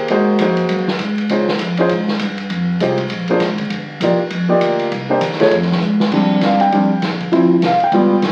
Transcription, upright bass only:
0.10 0.39 G#2 medium
0.40 0.69 F2 medium
0.70 0.99 F#2 medium
1.00 1.29 G#2 medium
1.29 1.59 C#2 medium
1.61 1.90 F2 medium
1.91 2.20 G#2 medium
2.21 2.50 G2 medium
2.50 2.79 F2 medium
2.81 3.10 C2 medium
3.11 3.40 A#1 medium
3.40 3.70 G#1 medium
3.70 4.00 G1 medium
4.00 4.17 A#1 loud
4.30 4.60 F2 medium
4.60 4.90 D2 medium
4.91 5.20 C2 medium
5.21 5.50 D#2 loud
5.51 5.80 F2 medium
5.82 6.11 G#2 medium
6.12 6.41 F2 medium
6.42 6.59 G2 medium
6.72 7.01 F2 medium
7.02 7.31 A#1 medium
7.32 7.61 D2 medium
7.61 7.79 C2 medium
7.80 muted upright bass stroke soft
7.92 8.21 C#2 medium
8.22 8.32 A#1 medium

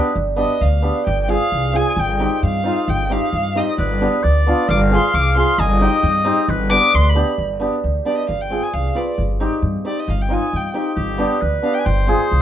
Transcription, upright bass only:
0.16 0.43 G1 medium
0.61 0.88 D2 medium
1.07 1.34 G1 loud
1.52 1.79 C2 medium
1.97 2.24 G1 loud
2.43 2.70 G2 medium
2.88 3.15 G1 loud
3.33 3.60 G2 medium
3.78 4.06 G1 loud
4.24 4.51 D2 medium
4.69 4.96 G1 loud
5.14 5.41 C2 medium
5.58 5.85 G1 loud
6.03 6.30 G2 loud
6.48 6.75 G1 loud
6.94 7.21 D2 loud
7.38 7.65 G1 medium
7.84 7.97 D2 medium
8.29 8.56 G1 medium
8.74 8.87 C2 medium
9.18 9.45 G1 medium
9.62 9.76 G2 medium
10.08 10.35 G1 medium
10.53 10.66 G2 medium
10.97 11.23 G1 medium
11.42 11.55 D2 medium
11.86 12.13 G1 loud
12.31 12.41 C2 medium

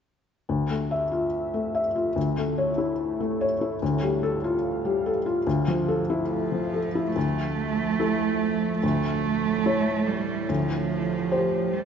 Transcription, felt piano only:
0.49 2.12 D2 soft
0.70 1.04 A3 soft
0.91 1.24 E5 soft
1.12 1.78 F4 soft
1.54 1.87 A3 soft
1.75 2.07 E5 soft
1.96 2.16 F4 soft
2.16 3.77 D2 soft
2.38 2.70 A3 soft
2.58 2.91 C#5 soft
2.78 3.44 E4 soft
3.20 3.53 A3 soft
3.41 3.73 C#5 soft
3.61 3.81 E4 soft
3.82 5.42 D2 soft
4.02 4.35 G3 soft
4.23 4.55 A4 soft
4.44 5.09 F4 soft
4.85 5.17 G3 soft
5.06 5.38 A4 soft
5.26 5.46 F4 soft
5.47 7.12 D2 soft
5.68 6.01 F3 soft
5.88 6.22 A4 soft
6.10 6.78 E4 soft
6.52 6.86 F3 soft
6.74 7.08 A4 soft
6.95 7.16 E4 soft
7.16 8.79 D2 soft
8.00 8.79 E4 soft
8.00 8.79 A4 soft
8.83 10.45 D2 soft
9.66 10.45 E4 soft
9.66 10.45 C#5 soft
10.49 11.85 D2 soft
11.31 11.85 G4 soft
11.31 11.85 C5 soft

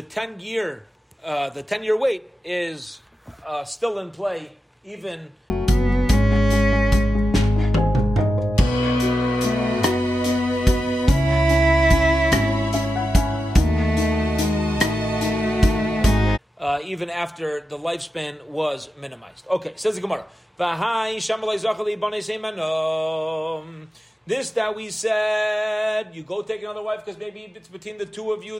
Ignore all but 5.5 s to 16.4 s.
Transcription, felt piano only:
5.50 5.68 F#3 medium
5.50 6.07 C#4 soft
5.68 5.87 F#3 soft
5.89 6.09 F#3 soft
6.09 6.30 G#3 medium
6.32 6.51 G#3 soft
6.52 6.71 G#3 soft
6.72 6.92 G#3 soft
6.94 7.13 G#3 soft
7.15 7.33 G#3 soft
7.35 7.96 G#3 soft
7.56 8.16 D#4 soft
7.77 8.36 C5 soft
7.77 8.15 G#5 soft
7.97 8.58 G#3 soft
8.18 8.58 D#4 soft
8.18 8.57 D#5 soft
8.38 8.58 C5 soft
8.60 9.42 B3 soft
9.02 9.83 F#4 soft
9.44 10.24 B3 soft
9.85 10.65 F#4 soft
10.26 11.06 B3 soft
10.67 11.07 F#4 soft
11.07 11.48 C#4 soft
11.50 11.91 C#4 soft
11.92 12.31 C#4 soft
12.33 12.72 C#4 soft
12.74 13.15 C#4 soft
12.74 12.93 E5 medium
12.96 13.14 F#5 medium
13.16 13.55 C#4 soft
13.16 13.54 G#5 medium
13.57 13.96 D#3 medium
13.97 14.37 D#3 soft
14.38 14.78 D#3 medium
14.80 15.20 D#3 soft
15.21 15.61 D#3 soft
15.63 16.03 D#3 soft
16.04 16.38 G#3 medium

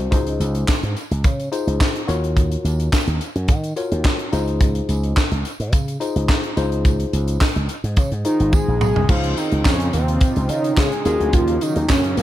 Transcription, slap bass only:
0.12 0.36 C#2 loud
0.40 0.63 C#2 loud
0.83 0.94 G#2 medium
1.11 1.22 C#2 loud
1.24 1.48 C#3 loud
1.67 1.78 C#2 medium
2.08 2.55 D#2 medium
2.64 2.88 D#2 loud
3.07 3.18 D#2 medium
3.35 3.50 F#2 loud
3.49 3.72 D#3 loud
3.92 4.03 D#2 medium
4.33 4.80 C#2 medium
4.89 5.12 C#2 loud
5.31 5.43 C#2 medium
5.60 5.73 G#2 medium
5.73 5.96 C#3 loud
6.16 6.27 C#2 medium
6.57 7.04 C#2 loud
7.13 7.37 C#2 loud
7.56 7.67 C#2 medium
7.84 7.95 G#2 medium
7.97 8.10 C#3 loud
8.12 8.23 G#2 medium
8.40 8.51 G#1 medium
8.68 8.79 A#1 medium
8.81 8.94 B1 medium
8.96 9.07 C2 medium
9.09 9.33 C#2 loud
9.52 9.63 C#2 medium
9.65 9.89 F2 medium
9.93 10.17 D#2 loud
10.36 10.47 C#2 medium
10.50 10.73 C#3 loud
10.77 10.90 C#3 loud
11.05 11.18 D#2 loud
11.20 11.31 D2 medium
11.33 11.57 D#2 loud
11.76 11.87 D#2 medium
11.90 12.13 F#2 medium
12.17 12.22 F2 loud

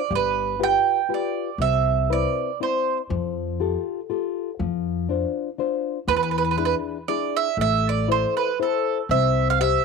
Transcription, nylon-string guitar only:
0.10 0.58 G3 medium
0.59 0.99 F4 soft
0.59 0.99 G4 soft
0.59 1.00 B4 soft
1.09 1.49 F4 soft
1.09 1.49 G4 soft
1.09 1.49 B4 soft
1.60 2.08 C3 medium
2.10 2.50 C4 soft
2.10 2.50 E4 soft
2.10 2.50 B4 soft
2.60 3.00 C4 soft
2.60 3.00 E4 soft
2.60 3.01 C5 soft
3.09 3.58 F3 soft
3.60 4.00 F4 soft
3.60 4.00 G4 soft
3.60 4.00 A4 soft
4.10 4.49 F4 soft
4.10 4.50 G4 soft
4.10 4.50 A4 soft
4.59 5.07 F3 medium
5.09 5.48 D4 soft
5.09 5.49 F4 soft
5.09 5.49 C5 soft
5.58 5.98 D4 soft
5.58 5.98 F4 soft
5.58 5.98 C5 soft
6.08 6.56 E3 medium
6.57 6.97 D4 soft
6.57 6.98 E4 soft
6.57 6.97 G#4 soft
7.08 7.48 D4 soft
7.08 7.48 E4 soft
7.08 7.48 G#4 soft
7.58 8.06 A3 medium
8.08 8.48 E4 soft
8.08 8.49 A4 soft
8.08 8.49 C5 soft
8.60 9.00 E4 soft
8.60 9.00 A4 soft
8.60 9.00 C5 soft
9.11 9.59 C4 medium
9.61 9.85 G4 soft
9.61 9.85 C5 soft
9.61 9.85 E5 soft

